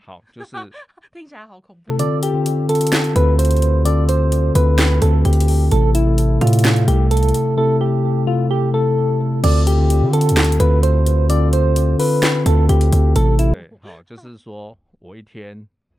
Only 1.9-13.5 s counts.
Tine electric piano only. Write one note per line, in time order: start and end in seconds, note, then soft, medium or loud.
1.90 2.01 C3 loud
1.90 2.02 A3 medium
1.90 2.01 E4 medium
1.90 2.00 A4 loud
1.99 2.22 D3 medium
1.99 2.23 C4 medium
1.99 2.23 F4 medium
1.99 2.23 A4 loud
2.34 2.57 D3 medium
2.34 2.57 C4 medium
2.34 2.58 F4 medium
2.34 2.58 G4 medium
2.69 3.00 D3 medium
2.69 3.00 C4 medium
2.69 3.00 F4 medium
2.69 3.00 A4 medium
3.15 3.62 D3 medium
3.15 3.62 C4 medium
3.15 3.62 F4 medium
3.15 3.63 A4 medium
3.85 4.32 D3 loud
3.85 4.32 C4 medium
3.85 4.32 F4 medium
3.85 4.32 A4 loud
4.54 4.86 D3 medium
4.54 4.86 C4 medium
4.54 4.86 F4 medium
4.54 4.86 A4 medium
5.01 5.48 D3 medium
5.01 5.48 C4 medium
5.01 5.48 F4 medium
5.01 5.48 A4 medium
5.71 5.94 C3 medium
5.71 5.95 A3 medium
5.71 5.95 E4 medium
5.71 5.95 A4 loud
6.06 6.29 C3 medium
6.06 6.29 A3 medium
6.06 6.30 E4 medium
6.06 6.30 A4 medium
6.41 6.72 C3 medium
6.41 6.72 A3 medium
6.41 6.73 A4 medium
6.41 6.72 E5 medium
6.87 7.34 C3 medium
6.87 7.34 A3 medium
6.87 7.34 E4 medium
6.87 7.34 A4 medium
7.57 8.04 C3 loud
7.57 8.04 A3 medium
7.57 8.04 E4 medium
7.57 8.04 A4 loud
8.27 8.58 C3 medium
8.27 8.58 A3 medium
8.27 8.58 E4 medium
8.27 8.59 A4 medium
8.73 9.20 C3 medium
8.73 9.20 A3 medium
8.73 9.20 E4 medium
8.73 9.21 A4 medium
9.43 9.67 D3 medium
9.43 9.67 C4 medium
9.43 9.67 F4 medium
9.43 9.67 A4 loud
9.78 10.01 D3 medium
9.78 10.01 C4 medium
9.78 10.02 F4 medium
9.78 10.02 G4 medium
10.13 10.44 D3 medium
10.13 10.44 C4 medium
10.13 10.44 F4 medium
10.13 10.45 A4 medium
10.59 11.06 D3 medium
10.59 11.06 C4 medium
10.59 11.06 F4 medium
10.59 11.07 A4 medium
11.29 11.76 D3 loud
11.29 11.76 C4 medium
11.29 11.76 F4 medium
11.29 11.76 A4 loud
11.99 12.30 D3 medium
11.99 12.30 C4 medium
11.99 12.30 F4 medium
11.99 12.31 A4 medium
12.45 12.92 D3 medium
12.45 12.92 C4 medium
12.45 12.92 F4 medium
12.45 12.93 A4 medium
13.15 13.39 C3 loud
13.15 13.39 A3 medium
13.15 13.39 E4 medium
13.15 13.39 A4 loud
13.50 13.54 C3 medium
13.50 13.54 A3 medium
13.50 13.54 E4 medium